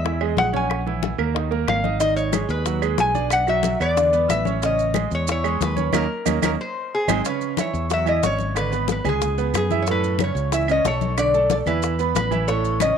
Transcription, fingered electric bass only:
0, 0, Header, 1, 2, 480
1, 0, Start_track
1, 0, Key_signature, 4, "major"
1, 0, Tempo, 327511
1, 1022, Time_signature, 4, 2, 24, 8
1, 19019, End_track
2, 0, Start_track
2, 0, Title_t, "Fingered electric bass"
2, 0, Program_c, 0, 33
2, 0, Note_on_c, 0, 40, 90
2, 484, Note_off_c, 0, 40, 0
2, 537, Note_on_c, 0, 34, 93
2, 1657, Note_off_c, 0, 34, 0
2, 1734, Note_on_c, 0, 39, 87
2, 2408, Note_off_c, 0, 39, 0
2, 2456, Note_on_c, 0, 32, 97
2, 3578, Note_off_c, 0, 32, 0
2, 3644, Note_on_c, 0, 39, 99
2, 4323, Note_off_c, 0, 39, 0
2, 4368, Note_on_c, 0, 35, 90
2, 5494, Note_off_c, 0, 35, 0
2, 5573, Note_on_c, 0, 40, 86
2, 6248, Note_off_c, 0, 40, 0
2, 6291, Note_on_c, 0, 33, 94
2, 7416, Note_off_c, 0, 33, 0
2, 7494, Note_on_c, 0, 40, 91
2, 8170, Note_off_c, 0, 40, 0
2, 8214, Note_on_c, 0, 39, 91
2, 8666, Note_off_c, 0, 39, 0
2, 8692, Note_on_c, 0, 39, 96
2, 8877, Note_off_c, 0, 39, 0
2, 9187, Note_on_c, 0, 39, 83
2, 9365, Note_off_c, 0, 39, 0
2, 9421, Note_on_c, 0, 39, 97
2, 9602, Note_off_c, 0, 39, 0
2, 10370, Note_on_c, 0, 32, 80
2, 10557, Note_off_c, 0, 32, 0
2, 11337, Note_on_c, 0, 40, 85
2, 12011, Note_off_c, 0, 40, 0
2, 12064, Note_on_c, 0, 32, 89
2, 13183, Note_off_c, 0, 32, 0
2, 13255, Note_on_c, 0, 37, 92
2, 13930, Note_off_c, 0, 37, 0
2, 13974, Note_on_c, 0, 42, 89
2, 15097, Note_off_c, 0, 42, 0
2, 15168, Note_on_c, 0, 37, 91
2, 15845, Note_off_c, 0, 37, 0
2, 15894, Note_on_c, 0, 35, 88
2, 17015, Note_off_c, 0, 35, 0
2, 17086, Note_on_c, 0, 40, 83
2, 17762, Note_off_c, 0, 40, 0
2, 17802, Note_on_c, 0, 33, 89
2, 18927, Note_off_c, 0, 33, 0
2, 19019, End_track
0, 0, End_of_file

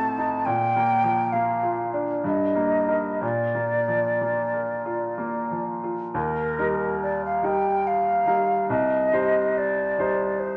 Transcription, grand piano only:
0, 0, Header, 1, 2, 480
1, 0, Start_track
1, 0, Key_signature, -3, "major"
1, 0, Tempo, 867052
1, 254, Time_signature, 3, 2, 24, 8
1, 734, Tempo, 910470
1, 1214, Tempo, 975610
1, 3134, Tempo, 849858
1, 5632, End_track
2, 0, Start_track
2, 0, Title_t, "Grand piano"
2, 0, Program_c, 0, 0
2, 0, Control_c, 0, 64, 127
2, 0, Note_on_c, 0, 45, 61
2, 0, Note_on_c, 0, 57, 46
2, 0, Note_on_c, 0, 60, 50
2, 0, Note_on_c, 0, 63, 50
2, 0, Note_on_c, 0, 66, 50
2, 99, Note_off_c, 0, 63, 0
2, 99, Note_on_c, 0, 63, 45
2, 194, Note_off_c, 0, 57, 0
2, 234, Note_off_c, 0, 45, 0
2, 256, Note_off_c, 0, 63, 0
2, 257, Note_on_c, 0, 46, 58
2, 264, Control_c, 0, 64, 0
2, 267, Note_off_c, 0, 60, 0
2, 270, Note_off_c, 0, 66, 0
2, 370, Control_c, 0, 64, 127
2, 421, Note_on_c, 0, 58, 50
2, 573, Note_on_c, 0, 53, 51
2, 673, Note_off_c, 0, 58, 0
2, 739, Note_on_c, 0, 58, 51
2, 827, Note_off_c, 0, 53, 0
2, 894, Note_on_c, 0, 65, 44
2, 988, Note_off_c, 0, 58, 0
2, 1054, Note_on_c, 0, 62, 50
2, 1150, Note_off_c, 0, 65, 0
2, 1194, Note_off_c, 0, 46, 0
2, 1215, Note_on_c, 0, 43, 58
2, 1216, Note_off_c, 0, 62, 0
2, 1224, Control_c, 0, 64, 0
2, 1304, Control_c, 0, 64, 127
2, 1370, Note_on_c, 0, 58, 43
2, 1530, Note_on_c, 0, 63, 39
2, 1534, Note_on_c, 0, 70, 45
2, 1628, Note_off_c, 0, 58, 0
2, 1678, Note_off_c, 0, 63, 0
2, 1680, Note_off_c, 0, 70, 0
2, 1681, Note_off_c, 0, 43, 0
2, 1695, Note_on_c, 0, 46, 52
2, 1707, Control_c, 0, 64, 0
2, 1792, Control_c, 0, 64, 127
2, 1859, Note_on_c, 0, 58, 40
2, 2022, Note_on_c, 0, 53, 39
2, 2118, Note_off_c, 0, 58, 0
2, 2186, Note_on_c, 0, 58, 43
2, 2276, Note_off_c, 0, 53, 0
2, 2345, Note_on_c, 0, 70, 39
2, 2436, Note_off_c, 0, 58, 0
2, 2502, Note_on_c, 0, 65, 42
2, 2596, Note_off_c, 0, 70, 0
2, 2662, Note_on_c, 0, 58, 46
2, 2757, Note_off_c, 0, 65, 0
2, 2824, Note_on_c, 0, 53, 39
2, 2921, Note_off_c, 0, 58, 0
2, 2985, Note_on_c, 0, 65, 40
2, 3078, Note_off_c, 0, 53, 0
2, 3115, Note_off_c, 0, 46, 0
2, 3136, Note_off_c, 0, 65, 0
2, 3137, Note_on_c, 0, 39, 58
2, 3147, Control_c, 0, 64, 0
2, 3244, Control_c, 0, 64, 127
2, 3375, Note_off_c, 0, 39, 0
2, 3386, Note_on_c, 0, 55, 45
2, 3389, Note_on_c, 0, 63, 43
2, 3389, Note_on_c, 0, 70, 52
2, 3836, Note_off_c, 0, 55, 0
2, 3838, Note_off_c, 0, 63, 0
2, 3838, Note_off_c, 0, 70, 0
2, 3861, Note_on_c, 0, 55, 45
2, 3866, Note_on_c, 0, 63, 46
2, 3869, Note_on_c, 0, 70, 49
2, 4307, Note_off_c, 0, 55, 0
2, 4309, Note_off_c, 0, 63, 0
2, 4311, Note_off_c, 0, 70, 0
2, 4333, Note_on_c, 0, 55, 38
2, 4336, Note_on_c, 0, 63, 38
2, 4340, Note_on_c, 0, 70, 47
2, 4551, Note_off_c, 0, 55, 0
2, 4553, Note_off_c, 0, 63, 0
2, 4555, Note_off_c, 0, 70, 0
2, 4578, Note_on_c, 0, 36, 61
2, 4581, Control_c, 0, 64, 0
2, 4672, Control_c, 0, 64, 127
2, 4815, Note_off_c, 0, 36, 0
2, 4819, Note_on_c, 0, 55, 46
2, 4822, Note_on_c, 0, 63, 43
2, 4824, Note_on_c, 0, 72, 50
2, 5280, Note_off_c, 0, 55, 0
2, 5281, Note_off_c, 0, 63, 0
2, 5282, Note_off_c, 0, 72, 0
2, 5305, Note_on_c, 0, 55, 42
2, 5310, Note_on_c, 0, 63, 43
2, 5310, Note_on_c, 0, 72, 49
2, 5632, Note_off_c, 0, 55, 0
2, 5632, Note_off_c, 0, 63, 0
2, 5632, Note_off_c, 0, 72, 0
2, 5632, End_track
0, 0, End_of_file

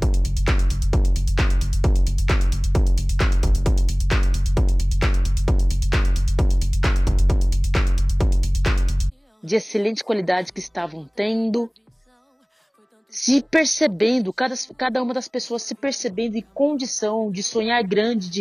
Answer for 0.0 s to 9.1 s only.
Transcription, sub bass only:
0, 0, Header, 1, 2, 480
1, 0, Start_track
1, 0, Tempo, 454545
1, 984, Time_signature, 4, 2, 24, 8
1, 9616, End_track
2, 0, Start_track
2, 0, Title_t, "Sub bass"
2, 0, Program_c, 0, 38
2, 266, Note_on_c, 0, 30, 98
2, 383, Note_off_c, 0, 30, 0
2, 389, Note_on_c, 0, 30, 81
2, 503, Note_off_c, 0, 30, 0
2, 745, Note_on_c, 0, 30, 99
2, 863, Note_off_c, 0, 30, 0
2, 869, Note_on_c, 0, 30, 85
2, 983, Note_off_c, 0, 30, 0
2, 1224, Note_on_c, 0, 30, 100
2, 1343, Note_off_c, 0, 30, 0
2, 1349, Note_on_c, 0, 30, 80
2, 1463, Note_off_c, 0, 30, 0
2, 1704, Note_on_c, 0, 30, 103
2, 1822, Note_off_c, 0, 30, 0
2, 1829, Note_on_c, 0, 30, 82
2, 1942, Note_off_c, 0, 30, 0
2, 2184, Note_on_c, 0, 30, 98
2, 2303, Note_off_c, 0, 30, 0
2, 2309, Note_on_c, 0, 30, 84
2, 2423, Note_off_c, 0, 30, 0
2, 2664, Note_on_c, 0, 30, 103
2, 2782, Note_off_c, 0, 30, 0
2, 2788, Note_on_c, 0, 30, 88
2, 2902, Note_off_c, 0, 30, 0
2, 3145, Note_on_c, 0, 30, 98
2, 3261, Note_off_c, 0, 30, 0
2, 3268, Note_on_c, 0, 30, 79
2, 3382, Note_off_c, 0, 30, 0
2, 3625, Note_on_c, 0, 30, 102
2, 3742, Note_off_c, 0, 30, 0
2, 3748, Note_on_c, 0, 30, 87
2, 3862, Note_off_c, 0, 30, 0
2, 4104, Note_on_c, 0, 30, 101
2, 4221, Note_off_c, 0, 30, 0
2, 4227, Note_on_c, 0, 30, 81
2, 4342, Note_off_c, 0, 30, 0
2, 4585, Note_on_c, 0, 30, 99
2, 4703, Note_off_c, 0, 30, 0
2, 4709, Note_on_c, 0, 30, 89
2, 4823, Note_off_c, 0, 30, 0
2, 5063, Note_on_c, 0, 30, 98
2, 5181, Note_off_c, 0, 30, 0
2, 5187, Note_on_c, 0, 30, 82
2, 5302, Note_off_c, 0, 30, 0
2, 5545, Note_on_c, 0, 30, 106
2, 5661, Note_off_c, 0, 30, 0
2, 5667, Note_on_c, 0, 30, 78
2, 5782, Note_off_c, 0, 30, 0
2, 6025, Note_on_c, 0, 30, 107
2, 6141, Note_off_c, 0, 30, 0
2, 6147, Note_on_c, 0, 30, 82
2, 6262, Note_off_c, 0, 30, 0
2, 6504, Note_on_c, 0, 30, 98
2, 6621, Note_off_c, 0, 30, 0
2, 6628, Note_on_c, 0, 30, 84
2, 6742, Note_off_c, 0, 30, 0
2, 6984, Note_on_c, 0, 30, 100
2, 7101, Note_off_c, 0, 30, 0
2, 7108, Note_on_c, 0, 30, 84
2, 7222, Note_off_c, 0, 30, 0
2, 7465, Note_on_c, 0, 30, 98
2, 7581, Note_off_c, 0, 30, 0
2, 7587, Note_on_c, 0, 30, 83
2, 7702, Note_off_c, 0, 30, 0
2, 7942, Note_on_c, 0, 30, 102
2, 8060, Note_off_c, 0, 30, 0
2, 8066, Note_on_c, 0, 30, 83
2, 8181, Note_off_c, 0, 30, 0
2, 8423, Note_on_c, 0, 30, 99
2, 8540, Note_off_c, 0, 30, 0
2, 8546, Note_on_c, 0, 30, 83
2, 8661, Note_off_c, 0, 30, 0
2, 8904, Note_on_c, 0, 30, 104
2, 9022, Note_off_c, 0, 30, 0
2, 9028, Note_on_c, 0, 30, 87
2, 9142, Note_off_c, 0, 30, 0
2, 9385, Note_on_c, 0, 30, 105
2, 9502, Note_off_c, 0, 30, 0
2, 9508, Note_on_c, 0, 30, 82
2, 9616, Note_off_c, 0, 30, 0
2, 9616, End_track
0, 0, End_of_file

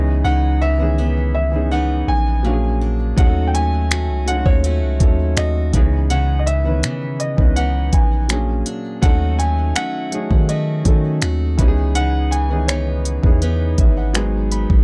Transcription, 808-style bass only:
0, 0, Header, 1, 2, 480
1, 0, Start_track
1, 0, Key_signature, 4, "minor"
1, 0, Tempo, 731707
1, 162, Time_signature, 4, 2, 24, 8
1, 9732, End_track
2, 0, Start_track
2, 0, Title_t, "808-style bass"
2, 0, Program_c, 0, 38
2, 0, Note_on_c, 0, 37, 106
2, 152, Note_off_c, 0, 37, 0
2, 161, Note_on_c, 0, 37, 108
2, 1335, Note_off_c, 0, 37, 0
2, 1363, Note_on_c, 0, 34, 98
2, 2056, Note_off_c, 0, 34, 0
2, 2084, Note_on_c, 0, 39, 106
2, 2682, Note_on_c, 0, 37, 96
2, 2692, Note_off_c, 0, 39, 0
2, 2910, Note_off_c, 0, 37, 0
2, 2923, Note_on_c, 0, 39, 107
2, 3163, Note_on_c, 0, 37, 92
2, 3173, Note_off_c, 0, 39, 0
2, 3277, Note_off_c, 0, 37, 0
2, 3283, Note_on_c, 0, 39, 101
2, 3513, Note_off_c, 0, 39, 0
2, 3521, Note_on_c, 0, 39, 96
2, 3752, Note_off_c, 0, 39, 0
2, 3764, Note_on_c, 0, 37, 111
2, 4481, Note_on_c, 0, 49, 93
2, 4491, Note_off_c, 0, 37, 0
2, 4824, Note_off_c, 0, 49, 0
2, 4842, Note_on_c, 0, 37, 91
2, 5187, Note_off_c, 0, 37, 0
2, 5202, Note_on_c, 0, 34, 97
2, 5663, Note_off_c, 0, 34, 0
2, 5922, Note_on_c, 0, 39, 112
2, 6383, Note_off_c, 0, 39, 0
2, 6761, Note_on_c, 0, 51, 93
2, 7107, Note_off_c, 0, 51, 0
2, 7120, Note_on_c, 0, 51, 100
2, 7351, Note_off_c, 0, 51, 0
2, 7361, Note_on_c, 0, 39, 98
2, 7592, Note_off_c, 0, 39, 0
2, 7601, Note_on_c, 0, 37, 105
2, 8655, Note_off_c, 0, 37, 0
2, 8681, Note_on_c, 0, 40, 99
2, 9027, Note_off_c, 0, 40, 0
2, 9042, Note_on_c, 0, 32, 104
2, 9618, Note_off_c, 0, 32, 0
2, 9643, Note_on_c, 0, 32, 100
2, 9732, Note_off_c, 0, 32, 0
2, 9732, End_track
0, 0, End_of_file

